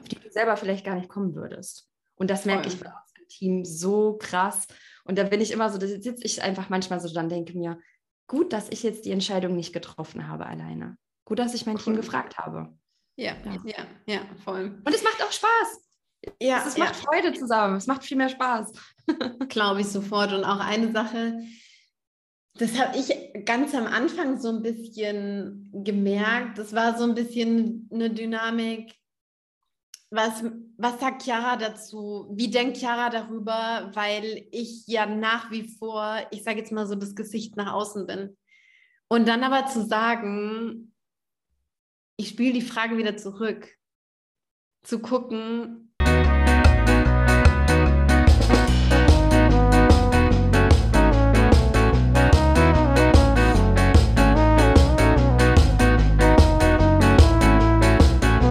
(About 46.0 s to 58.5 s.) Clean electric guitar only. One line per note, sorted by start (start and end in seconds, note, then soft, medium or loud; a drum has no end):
46.05 46.20 B3 medium
46.05 46.21 D#4 medium
46.05 46.21 F#4 medium
46.46 46.61 B3 medium
46.46 46.61 D#4 medium
46.46 46.62 F#4 medium
46.64 muted clean electric guitar stroke soft
46.86 47.01 B3 medium
46.86 47.02 D#4 medium
46.86 47.02 F#4 medium
47.27 47.42 B3 medium
47.27 47.42 D#4 medium
47.27 47.43 F#4 medium
47.68 47.83 B3 medium
47.68 47.83 D#4 medium
47.68 47.84 F#4 medium
48.09 48.23 B3 medium
48.09 48.24 D#4 medium
48.09 48.24 F#4 medium
48.50 48.64 B3 medium
48.50 48.65 D#4 medium
48.50 48.65 F#4 medium
48.91 49.05 B3 medium
48.91 49.06 D#4 medium
48.91 49.06 F#4 medium
49.31 49.46 B3 medium
49.31 49.46 D#4 medium
49.31 49.47 F#4 medium
49.72 49.86 B3 medium
49.72 49.87 D#4 medium
49.72 49.87 F#4 medium
50.12 50.27 B3 medium
50.12 50.27 D#4 medium
50.12 50.27 F#4 loud
50.53 50.67 A3 medium
50.53 50.68 C#4 loud
50.53 50.68 F#4 medium
50.94 51.08 A3 medium
50.94 51.09 C#4 medium
50.94 51.09 F#4 medium
51.34 51.49 A3 medium
51.34 51.49 C#4 medium
51.34 51.49 F#4 medium
51.74 51.89 A3 medium
51.74 51.89 C#4 medium
51.74 51.90 F#4 loud
52.15 52.30 B3 medium
52.15 52.30 D#4 medium
52.15 52.30 F#4 medium
52.55 52.70 B3 medium
52.55 52.70 D#4 medium
52.55 52.71 F#4 loud
52.96 53.10 B3 medium
52.96 53.11 D#4 medium
52.96 53.11 F#4 loud
53.36 53.51 B3 medium
53.36 53.51 D#4 medium
53.36 53.51 F#4 medium
53.76 53.91 A3 medium
53.76 53.91 C#4 medium
53.76 53.92 F#4 medium
54.16 54.31 A3 medium
54.16 54.32 C#4 loud
54.16 54.32 F#4 medium
54.57 54.72 A3 medium
54.57 54.72 C#4 loud
54.57 54.73 F#4 medium
54.98 55.13 A3 medium
54.98 55.13 C#4 medium
54.98 55.13 F#4 medium
55.39 55.53 B3 medium
55.39 55.54 D#4 medium
55.39 55.54 F#4 loud
55.79 55.94 B3 medium
55.79 55.94 D#4 medium
55.79 55.95 F#4 loud
56.19 56.34 B3 medium
56.19 56.34 D#4 medium
56.19 56.35 F#4 medium
56.60 56.75 B3 medium
56.60 56.75 D#4 medium
56.60 56.76 F#4 medium
57.01 57.16 A3 medium
57.01 57.16 C#4 loud
57.01 57.16 F#4 medium
57.41 57.56 A3 medium
57.41 57.57 C#4 medium
57.41 57.57 F#4 medium
57.82 57.96 A3 medium
57.82 57.97 C#4 medium
57.82 57.97 F#4 medium
58.22 58.37 A3 medium
58.22 58.38 C#4 medium
58.22 58.38 F#4 medium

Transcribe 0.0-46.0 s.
auf die du selber vielleicht gar nicht kommen würdest. Und das merke Voll. ich bei unserem Team so krass. Und da bin ich immer so, da sitze ich einfach manchmal so, dann denke mir, gut, dass ich jetzt die Entscheidung nicht getroffen habe alleine. Gut, dass ich mein cool. Team gefragt habe. Ja, ja, ja, ja, voll. Und es macht auch Spaß. Ja, es macht ja. Freude zusammen. Es macht viel mehr Spaß. Glaube ich sofort. Und auch eine Sache, das habe ich ganz am Anfang so ein bisschen gemerkt. Das war so ein bisschen eine Dynamik. Was, was sagt Chiara dazu? Wie denkt Chiara darüber? Weil ich ja nach wie vor, ich sage jetzt mal so, das Gesicht nach außen bin. Und dann aber zu sagen, ich spiele die Frage wieder zurück. Zu gucken,